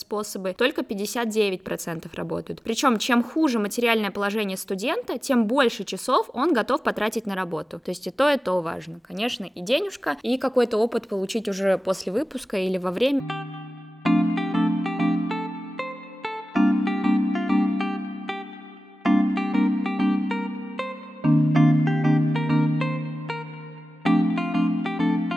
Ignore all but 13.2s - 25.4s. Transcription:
13.30 13.41 G4 medium
14.05 14.50 F3 medium
14.05 14.50 A3 medium
14.05 14.50 C4 medium
14.05 14.50 D4 loud
14.05 14.20 F4 loud
14.37 14.52 G4 medium
14.54 14.96 F3 medium
14.54 14.96 A3 medium
14.54 14.96 C4 medium
14.54 14.96 D4 medium
14.54 14.66 A4 medium
14.86 14.98 G4 medium
14.99 15.28 F3 medium
14.99 15.28 A3 medium
14.99 15.28 C4 medium
14.99 15.28 D4 medium
14.99 15.14 G4 medium
15.31 15.45 A4 medium
15.79 15.91 C5 medium
16.25 16.39 A4 medium
16.55 17.00 G3 medium
16.55 17.00 A#3 medium
16.55 17.00 C4 medium
16.55 17.00 D4 loud
16.55 16.70 F4 loud
16.87 17.02 G4 medium
17.04 17.46 G3 medium
17.04 17.46 A#3 medium
17.04 17.46 C4 medium
17.04 17.46 D4 medium
17.04 17.16 G4 medium
17.35 17.47 F4 medium
17.49 17.78 G3 medium
17.49 17.78 A#3 medium
17.49 17.78 C4 medium
17.49 17.78 D4 medium
17.49 17.64 G4 medium
17.81 17.95 G4 medium
18.29 18.41 G4 medium
19.05 19.50 G3 loud
19.05 19.50 A#3 medium
19.05 19.50 C4 medium
19.05 19.50 D4 loud
19.05 19.20 F4 loud
19.37 19.52 G4 medium
19.54 19.96 G3 medium
19.54 19.96 A#3 medium
19.54 19.96 C4 medium
19.54 19.96 D4 medium
19.54 19.66 A#4 medium
19.86 19.98 G4 medium
19.99 20.28 G3 medium
19.99 20.28 A#3 medium
19.99 20.28 C4 medium
19.99 20.28 D4 medium
19.99 20.14 G4 medium
20.31 20.45 A#4 medium
20.79 20.91 C5 medium
21.24 21.53 D#3 loud
21.24 21.53 A#3 medium
21.24 21.53 C4 medium
21.24 21.53 D4 loud
21.55 22.00 D#3 loud
21.55 22.00 A#3 medium
21.55 22.00 C4 medium
21.55 22.00 D4 loud
21.55 21.70 F4 loud
21.87 22.02 G4 medium
22.04 22.46 D#3 medium
22.04 22.46 A#3 medium
22.04 22.46 C4 medium
22.04 22.46 D4 medium
22.04 22.16 G4 medium
22.36 22.48 A#4 medium
22.49 22.78 D#3 medium
22.49 22.78 A#3 medium
22.49 22.78 C4 medium
22.49 22.78 D4 medium
22.49 22.64 A#4 medium
22.81 22.96 C5 medium
23.30 23.41 A#4 medium
24.05 24.50 F3 medium
24.05 24.50 A3 medium
24.05 24.50 C4 medium
24.05 24.50 D4 loud
24.05 24.21 G4 loud
24.38 24.52 F4 medium
24.54 24.96 F3 medium
24.54 24.96 A3 medium
24.54 24.96 C4 medium
24.54 24.96 D4 medium
24.54 24.66 F4 medium
24.86 24.98 G4 medium
24.99 25.28 F3 medium
24.99 25.28 A3 medium
24.99 25.28 C4 medium
24.99 25.28 D4 medium
24.99 25.14 A4 medium
25.31 25.36 F4 medium

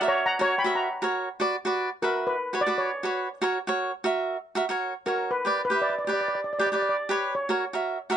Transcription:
0.01 0.24 F#4 medium
0.01 0.24 A#4 medium
0.01 0.25 E5 medium
0.08 0.26 C#5 loud
0.08 0.24 A#5 medium
0.26 0.42 F#5 medium
0.26 0.40 A#5 loud
0.39 0.54 F#4 medium
0.39 0.54 A#4 medium
0.39 0.55 C#5 medium
0.39 0.59 C#5 loud
0.39 0.58 A#5 medium
0.58 0.75 G5 medium
0.58 0.75 B5 medium
0.64 0.87 F#4 medium
0.64 0.88 A#4 medium
0.64 0.88 E5 medium
0.75 1.12 F#5 medium
0.75 1.12 A#5 medium
1.02 1.27 F#4 medium
1.02 1.27 A#4 medium
1.02 1.28 C#5 medium
1.40 1.55 F#4 medium
1.40 1.55 B4 medium
1.40 1.55 D5 medium
1.65 1.88 F#4 medium
1.65 1.89 B4 medium
1.65 1.89 D5 medium
2.02 2.33 F#4 medium
2.02 2.26 A#4 medium
2.02 2.34 B4 medium
2.02 2.34 E5 medium
2.27 2.62 B4 medium
2.53 2.61 F#4 medium
2.53 2.62 B4 medium
2.53 2.62 C#5 medium
2.61 2.79 D5 loud
2.66 2.89 F#4 medium
2.66 2.90 B4 medium
2.66 2.90 D5 medium
2.78 4.01 C#5 medium
3.03 3.27 F#4 medium
3.03 3.27 B4 medium
3.03 3.28 C#5 medium
3.42 3.57 F#4 medium
3.42 3.57 A#4 medium
3.42 3.58 C#5 medium
3.67 3.91 F#4 medium
3.67 3.91 A#4 medium
3.67 3.91 C#5 medium
4.04 4.36 F#4 medium
4.04 4.36 A#4 medium
4.04 4.36 E5 loud
4.55 4.64 F#4 medium
4.55 4.64 A#4 medium
4.55 4.65 E5 medium
4.69 4.92 F#4 medium
4.69 4.92 A#4 medium
4.69 4.93 C#5 medium
5.06 5.29 F#4 medium
5.06 5.33 A#4 medium
5.06 5.30 A#4 medium
5.06 5.31 C#5 medium
5.31 5.64 B4 medium
5.45 5.60 G4 medium
5.45 5.60 B4 medium
5.45 5.61 D5 medium
5.65 5.83 B4 medium
5.70 5.93 G4 medium
5.70 5.94 B4 medium
5.70 5.94 E5 medium
5.82 5.88 D5 medium
5.90 5.97 D5 medium
5.99 6.04 D5 medium
6.05 6.39 G4 medium
6.05 6.39 B4 medium
6.05 6.12 D5 medium
6.09 6.40 D5 medium
6.09 6.20 D5 medium
6.21 6.27 D5 medium
6.28 6.34 D5 medium
6.35 6.43 D5 medium
6.44 6.51 D5 medium
6.53 6.58 D5 medium
6.59 6.67 G4 medium
6.59 6.68 B4 medium
6.59 6.65 D5 medium
6.59 6.68 D5 medium
6.67 6.74 D5 medium
6.72 6.95 G4 medium
6.72 6.95 B4 medium
6.72 6.96 D5 medium
6.72 6.81 D5 medium
6.82 6.88 D5 medium
6.89 6.97 D5 medium
7.09 7.32 G4 medium
7.09 7.33 B4 medium
7.09 7.34 C#5 medium
7.35 8.16 C#5 medium
7.49 7.63 F#4 medium
7.49 7.64 A#4 medium
7.49 7.64 C#5 medium
7.73 7.96 F#4 medium
7.73 7.97 A#4 medium
7.73 7.97 E5 medium
8.10 8.16 F#4 medium
8.10 8.16 A#4 medium
8.10 8.16 E5 medium

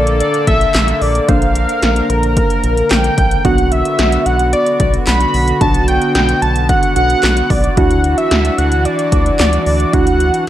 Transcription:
0.00 0.22 A#1 loud
0.00 3.41 D3 medium
0.00 1.25 A#3 medium
0.00 3.41 A#3 medium
0.00 1.25 D4 medium
0.00 1.25 A4 medium
0.00 1.26 A4 medium
0.00 0.20 D5 loud
0.07 closed hi-hat medium
0.20 0.46 D5 loud
0.20 closed hi-hat medium
0.34 closed hi-hat medium
0.47 0.66 A#1 loud
0.47 1.03 E5 loud
0.47 kick loud
0.47 closed hi-hat medium
0.61 closed hi-hat medium
0.74 0.93 A#1 loud
0.74 snare loud
0.74 clap medium
0.74 closed hi-hat medium
0.88 closed hi-hat medium
1.01 1.20 A#1 loud
1.01 1.30 D5 loud
1.01 open hi-hat medium
1.15 closed hi-hat medium
1.29 1.66 A#1 loud
1.29 3.41 A#3 medium
1.29 3.41 D4 medium
1.29 3.43 A#4 medium
1.29 3.41 C5 medium
1.29 2.11 F5 loud
1.29 kick loud
1.29 closed hi-hat medium
1.42 closed hi-hat medium
1.55 closed hi-hat medium
1.69 closed hi-hat medium
1.83 2.01 A#1 medium
1.83 snare loud
1.83 closed hi-hat medium
1.96 closed hi-hat medium
2.10 2.38 A#1 medium
2.10 2.90 A#4 loud
2.10 closed hi-hat medium
2.23 closed hi-hat medium
2.37 kick loud
2.37 closed hi-hat medium
2.50 closed hi-hat medium
2.64 2.83 A#1 loud
2.64 closed hi-hat medium
2.77 closed hi-hat medium
2.91 3.10 A#1 loud
2.91 3.46 G5 loud
2.91 snare loud
2.91 clap medium
2.91 closed hi-hat medium
3.04 closed hi-hat medium
3.18 3.37 A#1 loud
3.18 kick loud
3.18 closed hi-hat medium
3.31 closed hi-hat medium
3.45 3.83 B1 loud
3.45 7.73 D3 medium
3.45 5.57 B3 medium
3.45 7.73 B3 medium
3.45 5.57 D4 medium
3.45 5.57 F#4 medium
3.45 7.73 F#4 medium
3.45 3.73 F#5 loud
3.45 kick loud
3.45 closed hi-hat medium
3.58 closed hi-hat medium
3.72 4.27 E5 loud
3.72 closed hi-hat medium
3.85 closed hi-hat medium
3.99 4.18 B1 loud
3.99 snare loud
3.99 closed hi-hat medium
4.12 closed hi-hat medium
4.26 4.54 B1 medium
4.26 4.52 F#5 loud
4.26 closed hi-hat medium
4.39 closed hi-hat medium
4.53 4.78 D5 loud
4.53 closed hi-hat medium
4.66 closed hi-hat medium
4.80 4.99 B1 loud
4.80 4.92 D5 loud
4.80 kick loud
4.80 closed hi-hat medium
4.94 closed hi-hat medium
5.07 5.26 B1 loud
5.07 5.57 B5 loud
5.07 snare loud
5.07 clap medium
5.07 closed hi-hat medium
5.21 closed hi-hat medium
5.34 5.53 B1 loud
5.34 open hi-hat medium
5.48 closed hi-hat medium
5.61 5.99 B1 loud
5.61 6.93 B3 medium
5.61 6.93 D4 medium
5.61 6.93 F#4 medium
5.61 5.86 A5 loud
5.61 kick loud
5.61 closed hi-hat medium
5.74 closed hi-hat medium
5.88 6.13 G5 loud
5.88 closed hi-hat medium
6.02 closed hi-hat medium
6.15 6.34 B1 loud
6.15 6.40 G5 loud
6.15 snare loud
6.15 closed hi-hat medium
6.29 closed hi-hat medium
6.42 6.70 B1 loud
6.42 6.67 A5 loud
6.42 closed hi-hat medium
6.56 closed hi-hat medium
6.69 6.94 F#5 loud
6.69 kick loud
6.69 closed hi-hat medium
6.83 closed hi-hat medium
6.96 7.15 B1 loud
6.96 7.77 B3 soft
6.96 7.76 D4 soft
6.96 7.76 F#4 medium
6.96 7.52 F#5 loud
6.96 closed hi-hat medium
7.10 closed hi-hat medium
7.23 7.42 B1 loud
7.23 snare loud
7.23 clap medium
7.23 closed hi-hat medium
7.37 closed hi-hat medium
7.50 7.69 B1 loud
7.50 7.79 D5 loud
7.50 kick loud
7.50 open hi-hat medium
7.64 closed hi-hat medium
7.77 8.15 D2 loud
7.77 10.50 E3 medium
7.77 10.50 D4 medium
7.77 9.89 D4 medium
7.77 9.89 E4 medium
7.77 10.50 F#4 medium
7.77 9.89 F#4 medium
7.77 8.17 F#5 loud
7.77 kick loud
7.77 closed hi-hat medium
7.91 closed hi-hat medium
8.04 closed hi-hat medium
8.18 8.60 E5 loud
8.18 closed hi-hat medium
8.31 8.50 D2 loud
8.31 snare loud
8.31 closed hi-hat medium
8.45 closed hi-hat medium
8.58 8.87 D2 loud
8.58 8.87 F#5 loud
8.58 closed hi-hat medium
8.72 closed hi-hat medium
8.85 9.39 D5 loud
8.85 closed hi-hat medium
8.99 closed hi-hat medium
9.12 9.31 D2 loud
9.12 kick loud
9.12 closed hi-hat medium
9.26 closed hi-hat medium
9.39 9.58 D2 loud
9.39 9.64 D5 loud
9.39 snare loud
9.39 clap medium
9.39 closed hi-hat medium
9.53 closed hi-hat medium
9.66 9.85 D2 loud
9.66 9.95 D5 medium
9.66 open hi-hat medium
9.80 closed hi-hat medium
9.93 10.31 D2 loud
9.93 10.50 D4 medium
9.93 10.50 E4 medium
9.93 10.50 F#4 medium
9.93 10.49 F#5 loud
9.93 kick loud
9.93 closed hi-hat medium
10.07 closed hi-hat medium
10.20 closed hi-hat medium
10.34 closed hi-hat medium

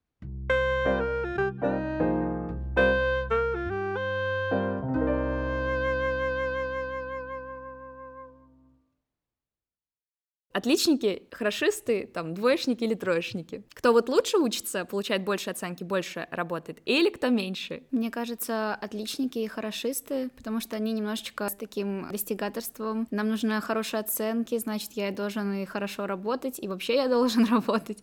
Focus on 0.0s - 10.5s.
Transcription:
0.22 1.32 C2 medium
0.49 1.01 C5 medium
0.85 0.97 G3 medium
0.85 0.97 C4 medium
0.85 0.97 F4 medium
0.85 0.97 A#4 medium
0.85 0.97 D5 medium
1.00 1.26 A#4 medium
1.24 1.37 F4 medium
1.35 2.46 C2 medium
1.35 1.49 G4 medium
1.62 1.73 G3 medium
1.62 1.74 C4 medium
1.62 2.35 D#4 medium
1.62 1.73 F4 medium
1.62 1.74 A#4 medium
1.62 1.74 D5 medium
2.00 2.48 F3 medium
2.00 2.48 A#3 medium
2.00 2.48 D#4 medium
2.00 2.48 G#4 medium
2.00 2.48 C5 medium
2.49 3.62 C2 medium
2.76 2.88 G3 medium
2.76 2.88 C4 medium
2.76 2.88 F4 medium
2.76 2.88 A#4 medium
2.76 3.25 C5 loud
2.76 2.88 D5 medium
3.31 3.56 A#4 medium
3.55 3.72 F4 medium
3.66 4.73 G2 medium
3.70 3.98 G4 medium
3.96 4.79 C5 medium
4.51 4.76 G3 medium
4.51 4.76 C4 soft
4.51 4.76 F4 soft
4.51 4.76 A#4 medium
4.51 4.76 D5 medium
4.78 4.92 D2 medium
4.82 8.64 C3 medium
4.88 8.70 C4 medium
4.94 8.72 C2 medium
4.94 8.77 D#4 medium
4.94 8.39 C5 medium
5.01 8.83 A#4 medium
5.07 8.89 D5 medium

